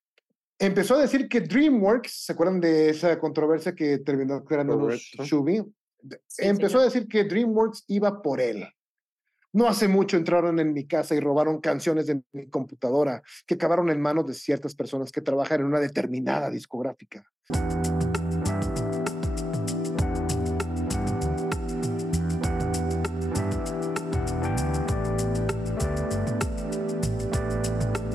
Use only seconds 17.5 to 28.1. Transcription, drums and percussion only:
17.54 kick loud
17.54 shaker soft
17.70 shaker soft
17.84 shaker medium
18.01 mid tom medium
18.01 shaker soft
18.15 cross-stick medium
18.15 shaker soft
18.31 shaker soft
18.46 shaker medium
18.62 kick medium
18.62 shaker soft
18.76 mid tom medium
18.76 shaker soft
18.93 shaker soft
19.07 cross-stick medium
19.07 shaker medium
19.23 kick medium
19.23 shaker soft
19.37 shaker soft
19.53 mid tom medium
19.53 shaker soft
19.68 shaker medium
19.85 shaker soft
19.99 kick loud
19.99 shaker soft
20.15 shaker soft
20.29 mid tom medium
20.29 shaker medium
20.46 shaker soft
20.60 cross-stick medium
20.60 shaker soft
20.76 shaker soft
20.90 kick medium
20.90 shaker medium
21.07 mid tom medium
21.07 shaker soft
21.21 shaker soft
21.38 shaker soft
21.52 kick loud
21.52 cross-stick medium
21.52 shaker medium
21.69 shaker soft
21.83 mid tom medium
21.83 shaker soft
21.99 shaker soft
22.13 shaker medium
22.30 shaker soft
22.43 kick loud
22.43 shaker soft
22.60 mid tom medium
22.60 shaker soft
22.74 shaker medium
22.91 shaker soft
23.05 cross-stick medium
23.05 shaker soft
23.21 shaker soft
23.35 mid tom medium
23.35 shaker medium
23.51 kick medium
23.51 shaker soft
23.66 shaker soft
23.82 shaker soft
23.96 cross-stick medium
23.96 shaker medium
24.13 kick loud
24.13 mid tom medium
24.13 shaker soft
24.27 shaker soft
24.43 shaker soft
24.58 shaker medium
24.74 shaker soft
24.88 kick loud
24.88 shaker soft
25.05 shaker soft
25.19 shaker medium
25.35 shaker soft
25.49 cross-stick medium
25.49 mid tom medium
25.49 shaker soft
25.66 shaker soft
25.80 kick medium
25.80 shaker medium
25.97 shaker soft
26.11 shaker soft
26.27 mid tom medium
26.27 shaker soft
26.41 kick loud
26.41 cross-stick medium
26.41 shaker medium
26.58 shaker soft
26.72 shaker soft
26.89 shaker soft
27.03 mid tom medium
27.03 shaker medium
27.20 shaker soft
27.33 kick loud
27.33 shaker soft
27.50 shaker soft
27.64 shaker medium
27.81 mid tom medium
27.81 shaker soft
27.95 cross-stick medium
27.95 shaker soft
28.11 shaker soft

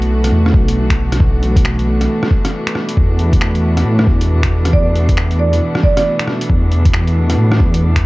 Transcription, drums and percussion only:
0.02 closed hi-hat soft
0.24 cross-stick soft
0.24 closed hi-hat medium
0.46 cross-stick medium
0.54 kick loud
0.68 closed hi-hat medium
0.90 finger snap loud
0.90 kick medium
0.90 closed hi-hat soft
1.12 cross-stick medium
1.12 closed hi-hat medium
1.20 kick loud
1.43 closed hi-hat soft
1.56 kick loud
1.56 closed hi-hat medium
1.65 finger snap loud
1.79 closed hi-hat soft
2.01 cross-stick soft
2.01 closed hi-hat medium
2.23 cross-stick medium
2.31 kick loud
2.45 cross-stick medium
2.45 closed hi-hat medium
2.67 finger snap loud
2.67 closed hi-hat soft
2.75 cross-stick medium
2.89 closed hi-hat medium
2.97 kick loud
3.19 closed hi-hat soft
3.33 kick loud
3.33 closed hi-hat medium
3.41 finger snap loud
3.55 closed hi-hat soft
3.77 cross-stick soft
3.77 closed hi-hat medium
3.99 cross-stick medium
4.07 kick loud
4.21 closed hi-hat medium
4.43 finger snap loud
4.43 kick medium
4.43 closed hi-hat soft
4.65 cross-stick medium
4.65 closed hi-hat medium
4.73 kick loud
4.95 closed hi-hat soft
5.09 kick loud
5.09 closed hi-hat medium
5.17 finger snap loud
5.31 closed hi-hat soft
5.53 closed hi-hat medium
5.75 cross-stick medium
5.83 kick loud
5.97 cross-stick medium
5.97 closed hi-hat medium
6.19 finger snap loud
6.19 closed hi-hat soft
6.27 cross-stick medium
6.41 closed hi-hat medium
6.50 kick loud
6.71 closed hi-hat soft
6.85 kick loud
6.85 closed hi-hat medium
6.93 finger snap loud
7.07 closed hi-hat soft
7.30 cross-stick soft
7.30 closed hi-hat medium
7.52 cross-stick medium
7.60 kick loud
7.74 closed hi-hat medium
7.96 finger snap loud
7.96 kick medium
7.96 closed hi-hat soft

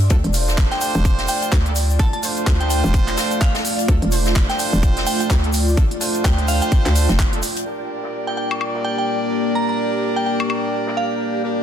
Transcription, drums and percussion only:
0.00 closed hi-hat soft
0.10 kick loud
0.10 closed hi-hat medium
0.10 shaker soft
0.24 closed hi-hat soft
0.34 closed hi-hat medium
0.34 open hi-hat loud
0.34 shaker medium
0.48 snare soft
0.48 closed hi-hat soft
0.48 shaker medium
0.57 kick loud
0.57 snare loud
0.57 clap loud
0.57 closed hi-hat medium
0.57 shaker soft
0.71 snare soft
0.71 closed hi-hat soft
0.81 closed hi-hat medium
0.81 open hi-hat loud
0.81 shaker medium
0.95 shaker medium
1.05 kick loud
1.05 closed hi-hat medium
1.05 shaker soft
1.18 snare soft
1.18 closed hi-hat medium
1.28 open hi-hat loud
1.28 open hi-hat medium
1.28 shaker medium
1.42 closed hi-hat soft
1.42 shaker medium
1.52 kick loud
1.52 snare loud
1.52 clap loud
1.52 closed hi-hat medium
1.52 shaker soft
1.66 closed hi-hat soft
1.76 closed hi-hat medium
1.76 open hi-hat loud
1.76 shaker medium
1.90 shaker soft
1.99 kick loud
1.99 closed hi-hat medium
1.99 shaker soft
2.13 closed hi-hat soft
2.23 closed hi-hat medium
2.23 open hi-hat loud
2.23 shaker medium
2.37 closed hi-hat soft
2.37 shaker medium
2.46 kick loud
2.46 snare loud
2.46 clap loud
2.46 closed hi-hat medium
2.46 shaker soft
2.60 closed hi-hat soft
2.70 closed hi-hat medium
2.70 open hi-hat loud
2.70 shaker medium
2.84 shaker medium
2.94 kick loud
2.94 closed hi-hat medium
2.94 shaker soft
3.08 clap soft
3.08 closed hi-hat medium
3.08 closed hi-hat soft
3.17 snare loud
3.17 closed hi-hat medium
3.17 open hi-hat loud
3.17 shaker medium
3.31 closed hi-hat soft
3.31 shaker medium
3.41 kick loud
3.41 clap loud
3.41 closed hi-hat medium
3.41 shaker soft
3.55 snare medium
3.55 closed hi-hat medium
3.65 open hi-hat loud
3.65 shaker medium
3.79 closed hi-hat medium
3.79 shaker medium
3.88 kick loud
3.88 closed hi-hat medium
3.88 shaker soft
4.02 closed hi-hat medium
4.12 closed hi-hat medium
4.12 open hi-hat loud
4.12 shaker medium
4.25 snare medium
4.25 closed hi-hat soft
4.25 shaker soft
4.35 kick loud
4.35 snare loud
4.35 clap loud
4.35 closed hi-hat medium
4.35 shaker soft
4.50 snare medium
4.50 closed hi-hat medium
4.59 closed hi-hat medium
4.59 open hi-hat loud
4.59 shaker medium
4.73 shaker medium
4.83 kick loud
4.83 closed hi-hat medium
4.83 shaker soft
4.97 snare medium
4.97 closed hi-hat medium
5.06 open hi-hat medium
5.06 open hi-hat loud
5.06 shaker medium
5.20 closed hi-hat soft
5.20 shaker soft
5.30 kick loud
5.30 snare loud
5.30 clap loud
5.30 closed hi-hat medium
5.30 shaker soft
5.44 closed hi-hat medium
5.53 closed hi-hat medium
5.53 open hi-hat loud
5.53 shaker medium
5.68 shaker soft
5.77 kick loud
5.77 closed hi-hat medium
5.77 shaker soft
5.91 closed hi-hat medium
6.01 closed hi-hat medium
6.01 open hi-hat loud
6.01 shaker medium
6.14 closed hi-hat soft
6.14 shaker soft
6.25 kick loud
6.25 snare loud
6.25 clap loud
6.25 closed hi-hat medium
6.25 shaker soft
6.38 closed hi-hat medium
6.48 closed hi-hat medium
6.48 open hi-hat loud
6.48 shaker medium
6.61 closed hi-hat soft
6.61 shaker medium
6.72 kick loud
6.72 closed hi-hat medium
6.72 shaker soft
6.86 clap soft
6.86 closed hi-hat medium
6.86 closed hi-hat soft
6.96 closed hi-hat medium
6.96 open hi-hat loud
6.96 shaker medium
7.09 snare medium
7.09 closed hi-hat soft
7.09 shaker medium
7.19 kick loud
7.19 clap loud
7.19 closed hi-hat medium
7.19 shaker soft
7.33 closed hi-hat medium
7.43 closed hi-hat medium
7.43 open hi-hat loud
7.43 shaker medium
7.56 closed hi-hat soft
7.56 closed hi-hat medium
7.56 shaker soft
7.66 closed hi-hat medium
7.90 closed hi-hat medium
8.03 snare soft
8.13 closed hi-hat medium
8.27 snare soft
8.37 closed hi-hat medium
8.51 high woodblock medium
8.61 high woodblock medium
8.75 snare soft
8.85 open hi-hat medium
9.08 closed hi-hat medium
9.55 closed hi-hat medium
9.80 closed hi-hat medium
10.02 closed hi-hat medium
10.27 closed hi-hat medium
10.40 high woodblock medium
10.50 high woodblock medium
10.63 closed hi-hat soft
10.74 closed hi-hat medium
10.87 snare medium
10.97 closed hi-hat medium
11.11 closed hi-hat soft
11.21 closed hi-hat medium
11.34 closed hi-hat soft
11.45 closed hi-hat medium

